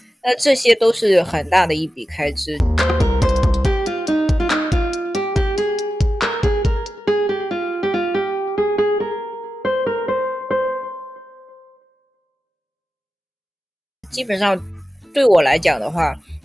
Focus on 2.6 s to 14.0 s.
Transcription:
2.60 2.99 D#2 loud
2.60 2.75 A#4 medium
2.79 2.98 C5 medium
2.79 clap loud
2.79 closed hi-hat medium
2.90 cross-stick loud
3.00 3.21 C2 loud
3.00 3.20 A#4 medium
3.00 kick medium
3.00 closed hi-hat medium
3.22 3.42 C2 loud
3.22 3.62 C5 medium
3.22 kick loud
3.22 closed hi-hat medium
3.29 closed hi-hat medium
3.36 closed hi-hat soft
3.43 3.64 C2 loud
3.43 kick loud
3.43 closed hi-hat medium
3.54 closed hi-hat medium
3.65 3.84 G4 medium
3.65 kick loud
3.65 closed hi-hat medium
3.86 4.06 F4 medium
3.86 closed hi-hat medium
4.07 4.38 D#4 medium
4.07 closed hi-hat medium
4.29 kick loud
4.29 closed hi-hat medium
4.40 4.49 F4 medium
4.50 4.70 D#4 medium
4.50 clap loud
4.50 closed hi-hat medium
4.72 5.12 F4 medium
4.72 kick medium
4.72 closed hi-hat medium
4.93 closed hi-hat medium
5.15 5.34 G4 medium
5.15 closed hi-hat medium
5.36 5.55 G4 medium
5.36 kick loud
5.36 closed hi-hat medium
5.58 6.18 G#4 medium
5.58 closed hi-hat medium
5.79 closed hi-hat medium
6.01 kick loud
6.01 closed hi-hat medium
6.22 6.41 A#4 medium
6.22 clap loud
6.22 closed hi-hat medium
6.43 6.63 G#4 medium
6.43 kick medium
6.43 closed hi-hat medium
6.65 6.84 A#4 medium
6.65 kick medium
6.65 closed hi-hat medium
6.86 closed hi-hat medium
7.07 7.27 G#4 loud
7.29 7.48 G4 medium
7.51 7.81 F4 medium
7.83 7.93 G4 medium
7.94 8.13 F4 medium
8.14 8.55 G4 medium
8.58 8.77 G#4 medium
8.78 8.98 G#4 loud
9.00 9.61 A#4 medium
9.65 9.84 C5 medium
9.86 10.06 A#4 medium
10.08 10.48 C5 medium
10.51 11.75 C5 medium

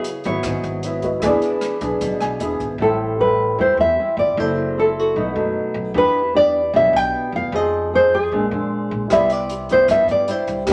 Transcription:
0.00 0.42 C#3 medium
0.00 0.99 E4 soft
0.00 1.00 F#4 soft
0.00 0.26 G#4 loud
0.00 1.01 B4 soft
0.00 1.02 D#5 soft
0.04 closed hi-hat soft
0.24 0.43 G#1 medium
0.24 0.81 F#3 medium
0.24 0.81 B3 medium
0.24 0.81 E4 medium
0.24 1.20 C#5 medium
0.24 closed hi-hat soft
0.43 0.53 G#1 medium
0.43 1.21 G#2 medium
0.43 kick medium
0.43 cross-stick medium
0.43 closed hi-hat soft
0.64 1.24 G#1 medium
0.64 closed hi-hat soft
0.83 1.09 F#3 medium
0.83 1.09 B3 medium
0.83 1.10 E4 medium
0.83 closed hi-hat soft
1.02 1.18 E4 soft
1.02 1.23 F#4 soft
1.02 1.22 B4 soft
1.02 1.24 D#5 soft
1.02 kick soft
1.02 closed hi-hat soft
1.20 1.41 E2 loud
1.20 1.99 E3 medium
1.20 1.79 B3 medium
1.20 1.79 D4 medium
1.20 2.75 E4 medium
1.20 2.77 G#4 soft
1.20 2.77 B4 medium
1.20 kick medium
1.20 cross-stick medium
1.20 closed hi-hat soft
1.24 1.79 G#4 medium
1.24 2.78 D5 medium
1.42 closed hi-hat soft
1.61 cross-stick medium
1.61 closed hi-hat soft
1.81 2.00 B1 medium
1.81 2.37 B3 medium
1.81 2.37 D4 medium
1.81 2.38 G#4 medium
1.81 kick medium
1.81 closed hi-hat soft
2.01 2.10 B1 medium
2.01 2.79 B2 soft
2.01 kick medium
2.01 closed hi-hat soft
2.21 2.39 B1 medium
2.21 2.39 G#5 soft
2.21 cross-stick medium
2.21 closed hi-hat soft
2.40 2.58 E1 medium
2.40 2.67 B3 medium
2.40 2.67 D4 soft
2.40 2.67 G#4 medium
2.40 2.77 E5 soft
2.40 closed hi-hat soft
2.60 2.78 G#1 medium
2.60 kick soft
2.60 closed hi-hat soft
2.78 3.54 A1 medium
2.78 3.57 A2 medium
2.78 3.16 G3 medium
2.78 3.17 C4 medium
2.78 3.17 E4 medium
2.78 3.22 A4 medium
3.19 3.55 G3 soft
3.19 3.56 C4 soft
3.19 3.56 E4 medium
3.19 3.60 B4 medium
3.58 3.77 E2 medium
3.58 4.35 E3 soft
3.58 3.95 G3 medium
3.58 3.95 C4 medium
3.58 3.95 E4 medium
3.58 3.78 C5 medium
3.77 3.96 E2 medium
3.77 4.19 E5 medium
3.99 4.35 G3 medium
3.99 4.35 C4 medium
3.99 4.35 E4 medium
4.17 4.36 G1 medium
4.17 4.40 D5 medium
4.37 5.12 F#1 loud
4.37 5.15 F#3 medium
4.37 4.74 C4 medium
4.37 4.74 E4 medium
4.37 4.74 A4 medium
4.37 4.79 C5 medium
4.78 5.15 C4 medium
4.78 5.15 E4 medium
4.78 5.15 A4 medium
4.78 4.99 A4 medium
4.99 5.77 F#4 medium
5.16 5.34 B1 medium
5.16 5.93 B2 soft
5.16 5.32 F#3 medium
5.16 5.33 A3 medium
5.16 5.33 D#4 medium
5.36 5.54 F#2 medium
5.36 5.92 F#3 medium
5.36 5.92 A3 medium
5.36 5.92 D#4 medium
5.74 5.93 B1 medium
5.94 6.69 E2 loud
5.94 6.71 E3 medium
5.94 6.20 B3 medium
5.94 6.20 D4 medium
5.94 6.20 G4 medium
5.94 6.36 B4 loud
6.34 6.59 B3 soft
6.34 6.60 D4 medium
6.34 6.60 G4 medium
6.34 6.76 D5 loud
6.73 6.92 B1 loud
6.73 7.50 B2 medium
6.73 7.27 B3 medium
6.73 7.27 D4 medium
6.73 7.27 G4 medium
6.73 6.96 E5 medium
6.93 7.11 B1 medium
6.93 7.35 G5 loud
7.32 7.51 E2 medium
7.32 7.55 F5 medium
7.52 8.27 F2 loud
7.52 8.29 F3 medium
7.52 7.89 C4 medium
7.52 7.89 D#4 medium
7.52 7.89 G#4 medium
7.52 7.94 D#5 loud
7.93 8.19 C4 medium
7.93 8.19 D#4 medium
7.93 8.19 G#4 medium
7.93 8.14 C5 medium
8.15 8.88 G#4 loud
8.32 8.50 A#1 medium
8.32 9.08 A#2 medium
8.32 8.43 G#3 medium
8.32 8.44 C4 medium
8.32 8.44 D4 medium
8.51 8.69 F2 medium
8.51 9.07 G#3 medium
8.51 9.07 C4 medium
8.51 9.07 D4 medium
8.91 9.09 A#1 medium
9.08 9.85 C2 medium
9.08 9.87 C3 medium
9.08 9.49 G3 medium
9.08 9.50 B3 medium
9.08 10.63 E4 soft
9.08 9.50 E4 medium
9.08 10.64 G4 soft
9.08 kick medium
9.08 cross-stick medium
9.08 closed hi-hat soft
9.12 10.66 D5 medium
9.12 9.32 E5 medium
9.12 10.65 B5 soft
9.30 9.71 D5 medium
9.30 closed hi-hat soft
9.50 closed hi-hat soft
9.69 10.25 G3 medium
9.69 10.26 B3 medium
9.69 10.26 E4 medium
9.69 9.91 C5 medium
9.69 kick soft
9.69 closed hi-hat soft
9.88 10.07 G2 loud
9.88 10.66 G2 medium
9.88 10.10 E5 medium
9.88 kick medium
9.88 cross-stick medium
9.88 closed hi-hat soft
10.08 10.26 G2 medium
10.08 10.30 D5 medium
10.08 closed hi-hat soft
10.28 10.64 G3 medium
10.28 10.64 E4 medium
10.28 10.69 C5 medium
10.28 closed hi-hat soft
10.47 10.66 C2 medium
10.47 kick soft
10.47 closed hi-hat soft
10.66 10.72 E2 loud
10.66 10.72 E3 medium
10.66 10.72 A#3 medium
10.66 10.72 A#3 soft
10.66 10.72 D4 medium
10.66 10.72 G4 soft
10.66 10.72 G4 medium
10.66 kick medium
10.66 cross-stick medium
10.66 closed hi-hat soft

